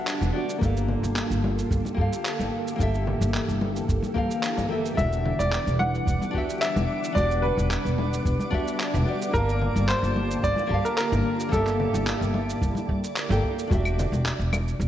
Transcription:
Already playing: string machine D3 G3 B3 D4 F#5, nylon-string guitar D4 F#4 G4 E5
0.07 clap, shaker
0.21 upright bass E1, high conga, shaker
0.33 nylon-string guitar D4 F#4 G4 D5
0.49 shaker
0.58 upright bass G1, nylon-string guitar A#3 G4, string machine A#3 F4 G4 A4, kick, high conga
0.63 nylon-string guitar A4 F5, shaker
0.77 shaker
0.88 low conga
1.03 upright bass G1, high conga, shaker
1.16 clap, shaker
1.30 upright bass G1, shaker
1.44 high conga
1.59 shaker
1.71 upright bass G1, kick, shaker
1.85 high conga, shaker
1.94 upright bass G2, nylon-string guitar A#3 G4, kick
1.99 nylon-string guitar A4 F5
2.13 shaker
2.25 clap, shaker
2.39 upright bass G1, high conga, shaker
2.68 shaker
2.76 upright bass G1, string machine E3, nylon-string guitar A#3 G4, kick, high conga
2.80 nylon-string guitar A4 E5, shaker
2.95 shaker
3.07 low conga
3.21 upright bass G1, high conga, shaker
3.34 clap, shaker
3.49 upright bass G1, shaker
3.61 high conga
3.76 shaker
3.89 upright bass G1, kick, shaker
4.03 high conga, shaker
4.14 upright bass G2, nylon-string guitar A#3 G4 A4 F5, kick
4.31 shaker
4.43 clap, shaker
4.58 upright bass G1, high conga, shaker
4.69 nylon-string guitar A#3 G4 A4 E5
4.86 shaker
4.95 upright bass E1, string machine G3 B3 F#5, nylon-string guitar D4 F#4, synth texture D5 D6, grand piano E5, kick, high conga, shaker
5.00 nylon-string guitar G4 E5
5.13 shaker
5.26 low conga
5.39 upright bass E1, grand piano D5, high conga, shaker
5.52 clap, shaker
5.67 upright bass E1, shaker
5.79 grand piano F#5, high conga
5.95 shaker
6.07 upright bass E1, kick, shaker
6.22 high conga, shaker
6.31 upright bass E2, nylon-string guitar D4 F#4, kick
6.35 nylon-string guitar G4 E5
6.50 shaker
6.61 grand piano E5, clap, shaker
6.76 upright bass E1, high conga, shaker
7.04 shaker
7.13 upright bass E1, nylon-string guitar D4 F#4, string machine D4, grand piano D5, kick, high conga
7.17 nylon-string guitar G4 D5, shaker
7.31 shaker
7.43 grand piano B4, low conga
7.57 upright bass E1, high conga, shaker
7.71 clap, shaker
7.85 upright bass E1, shaker
7.98 high conga
8.13 shaker
8.25 upright bass E1, kick, shaker
8.40 high conga, shaker
8.51 upright bass E2, nylon-string guitar D4 F#4 G4 E5, kick
8.68 shaker
8.80 clap, shaker
8.94 upright bass E1, high conga, shaker
9.05 nylon-string guitar D4 F#4 G4 D5
9.22 shaker
9.31 upright bass G1, string machine D3 A#3 F4 G4 A5, nylon-string guitar A#3 G4, grand piano A#4, kick, high conga
9.35 nylon-string guitar F5 A5, shaker
9.49 shaker
9.62 low conga
9.76 upright bass G1, high conga, shaker
9.89 grand piano C5, clap, shaker
10.03 upright bass G1, shaker
10.16 high conga
10.31 shaker
10.43 upright bass G1, grand piano D5, kick, shaker
10.56 high conga, shaker
10.67 upright bass G2, nylon-string guitar A#3 G4, kick
10.71 nylon-string guitar F5 A5
10.85 grand piano A#4, shaker
10.98 grand piano A#4, clap, shaker
11.12 upright bass G1, high conga, shaker
11.40 shaker
11.49 upright bass G1, nylon-string guitar A#3 G4, string machine E4, grand piano A4, kick
11.53 nylon-string guitar A4 E5, high conga, low conga, shaker
11.67 clap, shaker
11.80 low conga
11.93 upright bass G1, high conga, shaker
12.07 clap, shaker
12.21 upright bass G1, shaker
12.34 high conga
12.50 shaker
12.62 upright bass G1, kick, shaker
12.75 high conga, shaker
12.89 upright bass G2, kick
13.04 shaker
13.16 clap, shaker
13.29 upright bass G1, nylon-string guitar A#3 G4 A4 G5, high conga, shaker
13.43 kick
13.59 shaker
13.67 upright bass E1, nylon-string guitar D4 F#4, kick, high conga
13.72 nylon-string guitar G4 E5, shaker
13.85 claves, shaker
13.99 low conga, shaker
14.12 upright bass E1, high conga, shaker
14.26 clap, shaker
14.39 upright bass E1, shaker
14.53 high conga, claves, shaker
14.68 shaker
14.79 upright bass E1, shaker

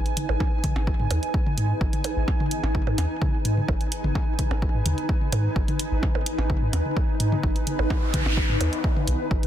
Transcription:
Already playing: ambient pad D#4 B4 G#5
0.06 closed hi-hat
0.17 closed hi-hat, high tom
0.29 sub bass G#1, percussion blips
0.40 kick, percussion blips
0.64 kick, closed hi-hat, high tom
0.76 sub bass G#1, percussion blips
0.87 kick
0.99 sub bass G#2, high tom
1.11 sub bass D#2, closed hi-hat, percussion blips
1.23 closed hi-hat
1.34 kick
1.46 high tom
1.58 sub bass G#2, closed hi-hat
1.81 sub bass G#1, kick
1.93 closed hi-hat, high tom
2.04 closed hi-hat, percussion blips
2.17 sub bass G#1
2.28 kick, percussion blips
2.40 high tom
2.51 closed hi-hat
2.64 sub bass G#1, percussion blips
2.75 kick, high tom
2.87 sub bass G#2, percussion blips
2.98 sub bass D#2, closed hi-hat, percussion blips
3.22 kick, high tom
3.45 sub bass G#2, closed hi-hat
3.57 high tom
3.68 sub bass G#1, kick, percussion blips
3.81 closed hi-hat
3.92 closed hi-hat
4.04 sub bass G#1, high tom
4.15 kick, percussion blips
4.39 kick, closed hi-hat, high tom
4.51 sub bass G#1, percussion blips
4.62 kick
4.74 sub bass G#2
4.86 sub bass D#2, closed hi-hat, high tom
4.98 closed hi-hat
5.09 kick
5.21 high tom
5.32 sub bass G#2, closed hi-hat, percussion blips
5.56 sub bass G#1, kick
5.68 closed hi-hat, high tom
5.79 closed hi-hat
5.92 sub bass G#1
6.03 kick, high tom, percussion blips
6.15 percussion blips
6.26 closed hi-hat
6.38 sub bass G#1, percussion blips
6.50 kick, high tom
6.62 sub bass G#2
6.73 sub bass D#2, closed hi-hat, percussion blips
6.85 high tom
6.97 kick, percussion blips
7.20 sub bass G#2, closed hi-hat
7.32 high tom
7.43 sub bass G#1, kick, noise sweep
7.56 closed hi-hat
7.67 closed hi-hat, high tom
7.79 sub bass G#1, percussion blips
7.90 kick, percussion blips
8.14 kick, closed hi-hat, high tom
8.26 sub bass G#1, percussion blips
8.37 kick
8.49 sub bass G#2, high tom
8.61 sub bass D#2, closed hi-hat, percussion blips
8.73 closed hi-hat
8.84 kick
8.96 high tom
9.08 sub bass B1, closed hi-hat
9.31 sub bass G#1, kick
9.43 closed hi-hat

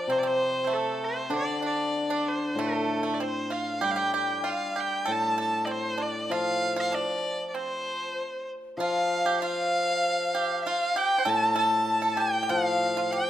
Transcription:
Already playing: hammered dulcimer F3, erhu D5
0.08 hammered dulcimer C3, pipa C4
0.12 erhu C5
0.19 erhu D5
0.23 pipa C4
0.27 erhu C5
0.64 pipa A3 C4
0.74 erhu A4
1.04 erhu C5
1.30 hammered dulcimer D3, pipa D4
1.36 erhu D5
1.62 pipa D4
1.67 erhu D5
2.10 pipa D4
2.29 erhu C5
2.55 hammered dulcimer A2, pipa A3
2.60 erhu A4
3.03 pipa A3
3.14 erhu D5
3.20 pipa C4, erhu C5
3.50 pipa F4, erhu F5
3.81 hammered dulcimer G3, pipa G4, erhu G5
3.91 erhu F5
3.96 pipa G4, erhu G5
4.14 pipa G4, erhu G5
4.44 pipa F4
4.49 erhu F5
4.76 pipa G4
4.80 erhu G5
5.06 hammered dulcimer A2, pipa A4
5.12 erhu A5
5.38 pipa A4, erhu A5
5.65 pipa C4, erhu D5
5.71 erhu C5
5.98 pipa D4
6.03 erhu D5
6.30 hammered dulcimer F3, pipa F4, erhu F5
6.76 pipa F4, erhu F5
6.92 pipa D4, erhu D5
7.48 erhu D5
7.55 pipa C4, erhu C5
8.77 hammered dulcimer F3, pipa F4, erhu F5
8.81 dizi F5
9.26 pipa G4
9.41 pipa F4, erhu F5
9.46 dizi F5
10.35 pipa G4
10.66 pipa F4, erhu F5, dizi F5
10.96 pipa G4, dizi G5, erhu G5
11.18 pipa C5
11.25 hammered dulcimer A2, pipa A4, dizi A5
11.30 erhu A5
11.56 pipa A4, erhu A5, dizi A5
12.02 pipa A4
12.17 pipa G4, erhu G5
12.22 dizi G5
12.43 pipa G4
12.49 hammered dulcimer F3, pipa F4, erhu F5, dizi F5
12.97 pipa F4
13.11 pipa G4, erhu G5, dizi G5

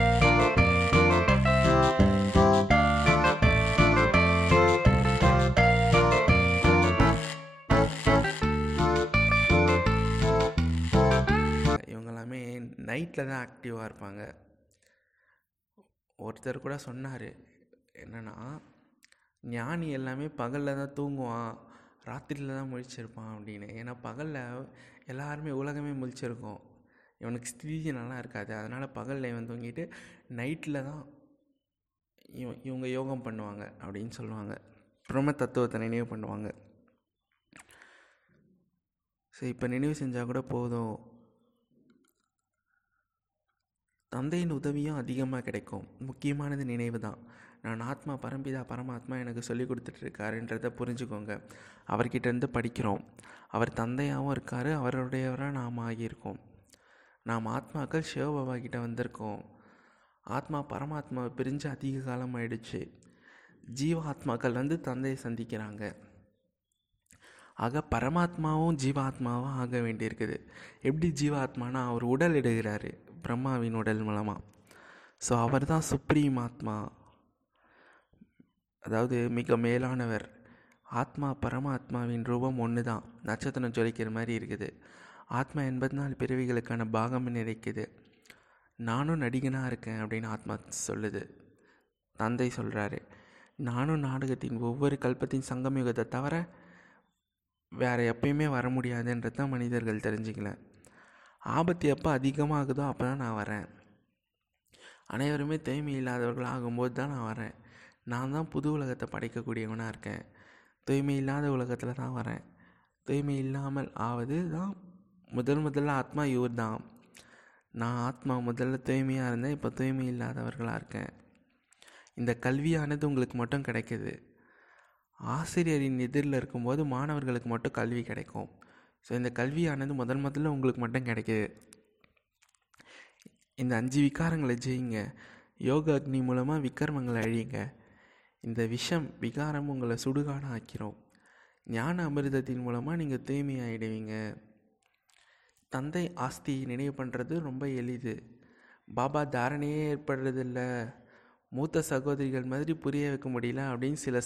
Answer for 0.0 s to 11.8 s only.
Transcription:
Already playing: fingered electric bass A#1, tenor saxophone A#3, clean electric guitar F5
0.21 tenor saxophone A#3, accordion D4 F4 A#4, clean electric guitar D5, cowbell, high conga, short guiro
0.38 tenor saxophone A3, clean electric guitar C5, short guiro
0.56 fingered electric bass F2, tenor saxophone A#3, clean electric guitar D5, cowbell, high conga, low conga, long guiro
0.92 fingered electric bass F2, tenor saxophone A#3, accordion D4 F4 A#4, clean electric guitar D5, cowbell, high conga, low timbale, short guiro
1.10 tenor saxophone A3, clean electric guitar C5, short guiro
1.28 fingered electric bass C2, tenor saxophone G3, clean electric guitar C5, cowbell, long guiro
1.45 tenor saxophone C4, clean electric guitar E5
1.64 accordion C4 E4 G4, cowbell, high conga, short guiro
1.83 short guiro
1.99 fingered electric bass G2, cowbell, high conga, low conga, long guiro
2.34 fingered electric bass G2, accordion C4 E4 G4, cowbell, high conga, low conga, short guiro
2.53 short guiro
2.70 fingered electric bass D2, tenor saxophone D4, clean electric guitar F5, cowbell, high conga, long guiro
3.05 tenor saxophone A3, accordion D4 F4 A4, clean electric guitar D5, cowbell, high conga, short guiro
3.24 tenor saxophone G3, clean electric guitar C5, short guiro
3.42 fingered electric bass A1, tenor saxophone A3, clean electric guitar D5, cowbell, high conga, low conga, long guiro
3.78 fingered electric bass A1, tenor saxophone A3, accordion D4 F4 A4, clean electric guitar D5, cowbell, high conga, short guiro
3.96 tenor saxophone G3, clean electric guitar C5, short guiro
4.14 fingered electric bass F2, tenor saxophone A3, clean electric guitar D5, cowbell, high conga, long guiro
4.49 tenor saxophone F3, accordion C4 F4 A4, clean electric guitar C5, cowbell, high conga, short guiro
4.68 short guiro
4.85 fingered electric bass C2, tenor saxophone F3, clean electric guitar A4, cowbell, high conga, low conga, long guiro
5.04 tenor saxophone F3, clean electric guitar A4
5.20 fingered electric bass C2, tenor saxophone F3, accordion C4 F4 G4, clean electric guitar C5, cowbell, high conga, low conga, low timbale, short guiro
5.39 short guiro
5.57 fingered electric bass A#1, tenor saxophone A#3, clean electric guitar F5, cowbell, high conga, long guiro
5.92 tenor saxophone A#3, accordion D4 F4 A#4, clean electric guitar D5, cowbell, high conga, short guiro
6.11 tenor saxophone A3, clean electric guitar C5, short guiro
6.28 fingered electric bass F2, tenor saxophone A#3, clean electric guitar D5, cowbell, high conga, low conga, long guiro
6.63 fingered electric bass F2, tenor saxophone A#3, accordion D4 F4 A#4, clean electric guitar D5, cowbell, high conga, low timbale, short guiro
6.82 tenor saxophone A3, clean electric guitar C#5, short guiro
6.98 fingered electric bass A1, tenor saxophone A3, accordion C#4 E4 A4, high conga, high timbale, long guiro
7.70 fingered electric bass A1, tenor saxophone A3, accordion C#4 E4 A4, high conga, high timbale, long guiro
8.06 fingered electric bass A1, tenor saxophone A3, accordion C#4 E4 A4, high conga, high timbale, long guiro
8.24 clean electric guitar G4
8.42 fingered electric bass D2, clean electric guitar A4, high conga, high timbale
8.77 accordion D4 F4 A4, high conga, high timbale, short guiro
8.96 high timbale, short guiro
9.14 fingered electric bass A1, clean electric guitar D5, high conga, high timbale, long guiro
9.31 clean electric guitar D5
9.49 fingered electric bass F2, accordion D4 F4 A4, high conga, high timbale, low timbale, short guiro
9.68 clean electric guitar C5, high timbale, short guiro
9.86 fingered electric bass A1, clean electric guitar A4, high timbale, long guiro
10.21 accordion C4 E4 A4, high conga, high timbale, short guiro
10.40 high timbale, short guiro
10.57 fingered electric bass E2, high conga, high timbale, long guiro
10.93 fingered electric bass C2, accordion C4 E4 A4, high conga, high timbale, low timbale, short guiro
11.11 clean electric guitar G4, high timbale, short guiro
11.27 fingered electric bass D2, clean electric guitar A4, high conga, high timbale, long guiro
11.65 accordion D4 F4 A4, high conga, high timbale, short guiro

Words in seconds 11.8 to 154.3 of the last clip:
இவங்கெல்லாமே நைட்டில் தான் ஆக்டிவாக இருப்பாங்க. ஒருத்தர் கூட சொன்னார் என்னென்னா ஞானி எல்லாமே பகலில் தான் தூங்குவான் ராத்திரியில் தான் முழிச்சிருப்பான் அப்படின்னு. ஏன்னா பகலில் எல்லாருமே உலகமே முழிச்சிருக்கும். இவனுக்கு ஸ்திதி நல்லா இருக்காது. அதனால் பகலில் இவன் தூங்கிட்டு நைட்டில் தான் இவன் இவங்க யோகம் பண்ணுவாங்க அப்படின்னு சொல்லுவாங்க. பிரம்ம தத்துவத்தை நினைவு பண்ணுவாங்க. சரி இப்போ நினைவு செஞ்சால் கூட போதும். தந்தையின் உதவியும் அதிகமாக கிடைக்கும். முக்கியமானது நினைவு தான். நான் ஆத்மா பரம்பிதா பரமாத்மா எனக்கு சொல்லி கொடுத்துட்ருக்காருன்றதை புரிஞ்சுக்கோங்க. அவர்கிட்டேருந்து படிக்கிறோம். அவர் தந்தையாகவும் இருக்கார் அவருடையவராக நாம் ஆகியிருக்கோம். நாம் ஆத்மாக்கள் சிவபாபா கிட்ட வந்திருக்கோம். ஆத்மா பரமாத்மாவை பிரிஞ்சு அதிக காலம் ஆயிடுச்சு. ஜீவ ஆத்மாக்கள் வந்து தந்தையை சந்திக்கிறாங்க. ஆக பரமாத்மாவும் ஜீவாத்மாவும் ஆக வேண்டியிருக்குது. எப்படி ஜீவாத்மானா அவர் உடல் எடுகிறாரு பிரம்மாவின் உடல் மூலமாக ஸோ அவர் தான் சுப்ரீம் ஆத்மா. அதாவது மிக மேலானவர். ஆத்மா பரமாத்மாவின் ரூபம் ஒன்று தான் நட்சத்திரம் ஜொலிக்கிற மாதிரி இருக்குது. ஆத்மா எண்பத்தி நாலு பிறவிகளுக்கான பாகம் நிறைக்குது. நானும் நடிகனாக இருக்கேன் அப்படின்னு ஆத்மா சொல்லுது. தந்தை சொல்கிறாரு நானும் நாடகத்தின் ஒவ்வொரு கல்பத்தின் சங்கமயுகத்தை தவிர வேறு எப்பயுமே வர முடியாதுன்றது தான் மனிதர்கள் தெரிஞ்சுக்கல. ஆபத்து எப்போ அதிகமாகுதோ அப்போ தான் நான் வரேன். அனைவருமே தூய்மை இல்லாதவர்கள் ஆகும்போது தான் நான் வரேன். நான் தான் புது உலகத்தை படைக்கக்கூடியவனாக இருக்கேன். தூய்மை இல்லாத உலகத்தில் தான் வரேன். தூய்மை இல்லாமல் ஆவது தான் முதல் முதல்ல ஆத்மா இவர் தான். நான் ஆத்மா முதல்ல தூய்மையாக இருந்தேன் இப்போ தூய்மை இல்லாதவர்களாக இருக்கேன். இந்த கல்வியானது உங்களுக்கு மட்டும் கிடைக்குது. ஆசிரியரின் எதிரில் இருக்கும்போது மாணவர்களுக்கு மட்டும் கல்வி கிடைக்கும். ஸோ இந்த கல்வியானது முதல் முதல்ல உங்களுக்கு மட்டும் கிடைக்குது. இந்த அஞ்சு விகாரங்களை ஜெயிங்க. யோக அக்னி மூலமாக விக்ரமங்களை அழியுங்க. இந்த விஷம் விகாரம் உங்களை சுடுகாடு ஆக்கிறோம் ஞான அமிர்தத்தின் மூலமாக நீங்கள் தூய்மை ஆகிடுவீங்க தந்தை ஆஸ்தி நினைவு பண்ணுறது ரொம்ப எளிது. பாபா தாரணையே ஏற்படுறதில்ல. மூத்த சகோதரிகள் மாதிரி புரிய வைக்க முடியல அப்படின்னு சில